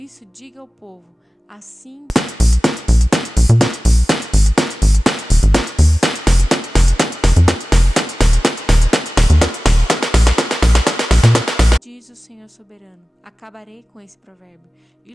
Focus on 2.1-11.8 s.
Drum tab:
HH |xxoxxxoxxxoxxxo-|xxoxxxoxxxoxxxo-|xxoxxxoxxxoxxxo-|xxoxxxoxxxoxxxo-|
SD |o---o---o---o---|o---o---o---o---|o-o-o-o-o-o-o-o-|o-o-o-o-o-o-o-o-|
BD |o---o---o---o---|o---o---o---o---|o---o---o---o---|o---o---o---o---|

HH |xxoxxxoxxxoxxxo-|
SD |oooooooooooooooo|
BD |o---o---o---o---|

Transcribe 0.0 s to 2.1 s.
isso, diga ao povo: Assim